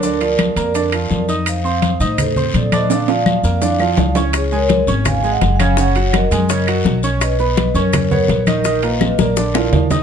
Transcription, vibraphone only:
\new Staff \with { instrumentName = "Vibraphone" } { \time 4/4 \key bes \phrygian \tempo 4 = 167 <bes' d''>8 <bes' d''>2. r8 | <c'' f''>4. <c'' ees''>8 <a' c''>4 <a' d''>8 <c'' ees''>8 | <d'' f''>8 <d'' f''>2. r8 | <aes' des''>8 <bes' des''>4 r8 \tuplet 3/2 { <f'' aes''>4 <ees'' ges''>8~ <ees'' ges''>8 <f'' aes''>4 } |
<des'' ges''>4 <bes' ees''>2~ <bes' ees''>8 r8 | <b' dis''>4. <bes' cis''>4 <bes' cis''>4 <bes' dis''>8~ | <bes' dis''>8 <ces'' ees''>4 <bes' d''>2 r8 | }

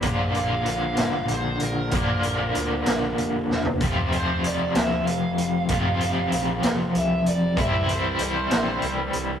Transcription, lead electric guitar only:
\new Staff \with { instrumentName = "Lead electric guitar" } { \time 6/8 \key bes \lydian \tempo 4. = 64 r8 f''8 f''4 c''8 bes'8~ | bes'2~ bes'8 r8 | r8 c''8 d''8 e''8 f''4~ | f''2 e''8 d''8 |
e''8 c''8 c''4. r8 | }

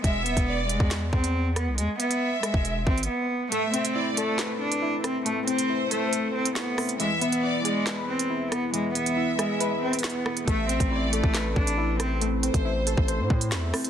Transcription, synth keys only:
\new Staff \with { instrumentName = "Synth keys" } { \time 4/4 \key a \minor \tempo 4 = 138 r1 | r1 | a8 c'8 e'8 a'8 b'4 e'8 c'8 | a8 c'8 e'8 a'4. e'8 c'8 |
e8 b8 e'8 gis'8 b'4 e'8 b8 | e8 b8 e'8 gis'8 b'4 e'8 b8 | a8 c'8 e'8 a'8 b'4 e'8 c'8 | a8 c'8 e'8 a'8 c''4 e'8 c'8 | }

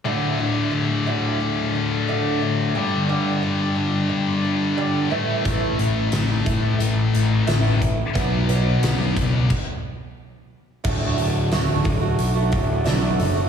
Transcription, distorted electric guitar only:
\new Staff \with { instrumentName = "Distorted electric guitar" } { \clef bass \time 4/4 \key d \major \tempo 4 = 89 <d, a, d>1 | <g, d g>2.~ <g, d g>8 <a, e a>8~ | <a, e a>2.~ <a, e a>8 r8 | <b, fis b>2 r2 |
r1 | }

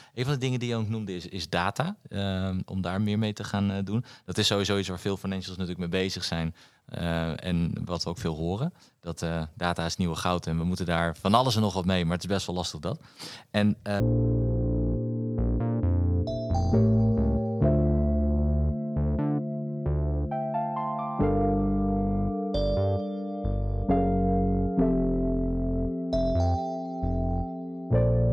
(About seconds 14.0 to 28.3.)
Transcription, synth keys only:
\new Staff \with { instrumentName = "Synth keys" } { \time 4/4 \key f \major \tempo 4 = 67 << { r1 | r2. <e'' g''>16 <f'' a''>16 <a'' c'''>16 d'''16~ | d'''16 r2. r8. | r1 | } \\ { <bes, bes d' a' c''>2. <a, a g' bes' cis''>4 | <d a f' c'' e''>1 | <g d' a' bes' f''>2. <fis cis' gis' a' ais' eis''>4 | <f c' g' a' e''>2.~ <f c' g' a' e''>8 <bes, bes a' c'' d''>8 | } >> }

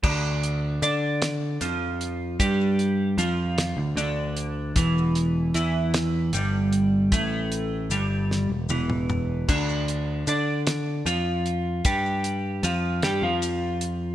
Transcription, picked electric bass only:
\new Staff \with { instrumentName = "Picked electric bass" } { \clef bass \time 6/8 \key d \minor \tempo 4. = 51 d,4 d4 f,4 | g,4 f,8. d,16 d,4 | e,,4 e,4 g,,4 | a,,4 g,,8. e,,16 e,,4 |
d,4 d4 f,4 | g,4 f,8 g,16 f,4~ f,16 | }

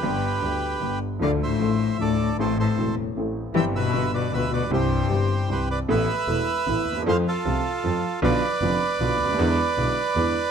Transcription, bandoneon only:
\new Staff \with { instrumentName = "Bandoneon" } { \time 3/4 \key c \major \tempo 4 = 154 <g' b'>2~ <g' b'>8 r8 | <d'' f''>8 <c'' e''>4. <a' d''>4 | <a' c''>8 <a' c''>4 r4. | <e'' g''>8 <b' e''>4 <b' d''>8 <b' e''>8 <b' d''>8 |
<g' c''>2 <g' b'>8 <b' d''>8 | \key a \minor <b' e''>2. | <c'' f''>8 <f' a'>2~ <f' a'>8 | <b' d''>2.~ |
<b' d''>2. | }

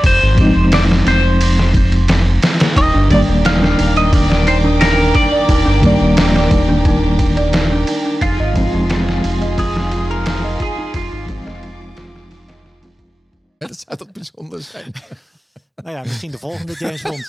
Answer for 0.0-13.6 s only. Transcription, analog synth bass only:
\new Staff \with { instrumentName = "Analog synth bass" } { \clef bass \time 4/4 \key f \dorian \tempo 4 = 88 f,,16 aes,,8 f,,8. f,,2 r8 | ees,,16 g,,8 ees,,8. ees,,2 r8 | ees,,16 g,,8 ees,,8. ees,,2 r8 | f,,16 aes,,8 f,,8. f,,2 r8 |
f,,16 aes,,8 f,,8. f,,2 f,,16 r16 | }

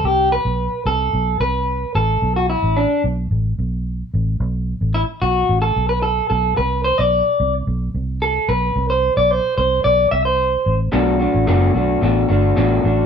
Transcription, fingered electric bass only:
\new Staff \with { instrumentName = "Fingered electric bass" } { \clef bass \time 4/4 \key c \lydian \tempo 4 = 110 c,8. b,,8 r16 c,8 b,,8 c,4 a,,8 | b,,8. a,,8 r16 b,,8 a,,8 b,,4 a,,8 | b,,8. a,,8 r16 b,,8 a,,8 b,,4 b,,8 | c,8. b,,8 r16 c,8 b,,8 c,4 b,,8 |
c,8. b,,8 r16 c,8 b,,8 c,4 a,,8 | b,,8. a,,16 fis,,8 b,,8 a,,8 g,,8 a,,8 a,,8 | }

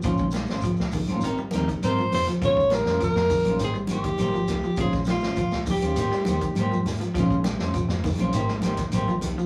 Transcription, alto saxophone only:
\new Staff \with { instrumentName = "Alto saxophone" } { \time 4/4 \key bes \dorian \tempo 4 = 101 r2. c''8 c''8 | des''8 bes'8 bes'4 aes'8 g'4. | aes'8 f'4 g'2 r8 | r1 | }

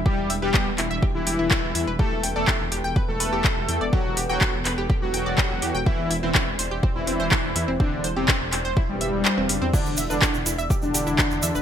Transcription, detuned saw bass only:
\new Staff \with { instrumentName = "Detuned saw bass" } { \clef bass \time 4/4 \key e \minor \tempo 4 = 124 r16 e,,16 e,,16 e,,16 r16 e,,16 e,,16 e,,16 r16 e,,16 e,,16 e,,16 r16 e,,16 e,16 e,,16 | r16 e,,16 e,,16 e,,16 r16 e,,16 e,,16 e,,16 r16 e,,16 e,,16 e,,16 r16 e,,16 e,16 e,,16 | r16 e,,16 e,,16 e,,16 r16 e,,16 e,,16 e,,16 r16 e,,16 e,,16 e,,16 r16 e,,16 e,16 e,,16 | r16 e,,16 e,,16 e,,16 r16 e,,16 e,,16 e,,16 r16 e,,16 e,,16 e,,16 r16 e,,16 e,16 e,,16 |
r16 e,,16 e,,16 e,,16 r16 e,,16 e,,16 e,,16 r16 e,,16 e,,16 e,,16 r16 e,,16 fis,,16 e,16 | r16 e,,16 e,,16 e,,16 r16 e,,16 e,,16 e,,16 r16 e,,16 e,,16 e,,16 r16 e,,16 e,16 e,,16 | }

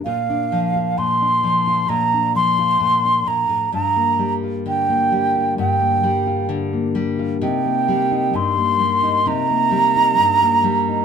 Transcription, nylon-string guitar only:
\new Staff \with { instrumentName = "Nylon-string guitar" } { \time 4/4 \key bes \major \tempo 4 = 65 << { <bes f'>16 d'8 f'8 d'8 f'16 f'16 d'8 f'8 d'8. | f'16 bes8 f'8 bes8 f'16 f'16 bes8 f'8 bes8 f'16 | ees'16 bes8 ees'8 bes8 ees'16 ees'16 bes8 ees'8 bes8 ees'16 | } \\ { bes,8 f8 bes,8 f8 bes,8 f8 bes,8 bes,16 a,16 | g,8 g8 d8 g8 g,8 g8 d8 g8 | c8 g8 g,8 g8 c8 g8 g,8 g8 | } >> }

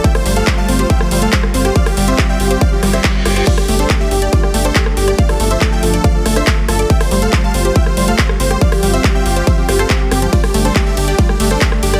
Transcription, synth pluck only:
\new Staff \with { instrumentName = "Synth pluck" } { \time 4/4 \key f \major \tempo 4 = 140 f16 f16 g16 a16 g16 g16 c'16 g'16 f16 f16 g16 a16 g16 g16 c'16 g'16 | f16 f16 g16 c'16 g16 g16 f'16 c''16 f16 f16 g16 c'16 g16 g16 f'16 c''16 | g16 g16 a16 d'16 a16 a16 g'16 d''16 g16 g16 a16 d'16 a16 a16 g'16 d''16 | f16 f16 a16 d'16 a16 a16 f'16 d''16 f16 f16 a16 d'16 a16 a16 f'16 d''16 |
f16 f16 g16 a16 g16 g16 c'16 g'16 f16 f16 g16 a16 g16 g16 c'16 g'16 | f16 f16 g16 c'16 g16 g16 f'16 c''16 f16 f16 c''16 c''16 c'16 g'16 c'16 f16 | g16 g16 a16 d'16 a16 a16 g'16 d''16 g16 g16 a16 d'16 a16 a16 g'16 d''16 | }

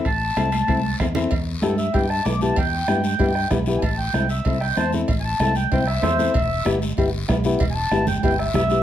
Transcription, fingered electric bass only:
\new Staff \with { instrumentName = "Fingered electric bass" } { \clef bass \time 4/4 \key e \phrygian \tempo 4 = 191 a,,4 c,4 c,4 e,4 | e,4 g,4 g,4 b,,4 | e,4 g,4 g,4 b,,4 | a,,4 c,4 c,4 e,4 |
a,,4 c,4 c,4 e,4 | e,,4 g,,4 g,,4 b,,4 | e,,4 g,,4 g,,4 b,,4 | }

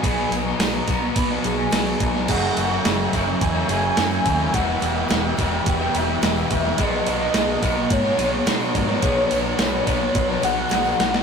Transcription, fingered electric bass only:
\new Staff \with { instrumentName = "Fingered electric bass" } { \clef bass \time 4/4 \key b \major \tempo 4 = 107 b,,8 b,,8 b,,8 b,,8 b,,8 b,,8 b,,8 b,,8 | fis,,8 fis,,8 fis,,8 fis,,8 e,8 fis,,8 fis,8 dis,8 | e,,8 e,,8 e,,8 e,,8 e,,8 e,,8 e,,8 e,,8 | b,,8 b,,8 b,,8 b,,8 gis,8 b,,8 b,8 gis,8 |
b,,8 b,,8 b,,8 b,,8 b,,8 b,,8 b,,8 b,,8 | }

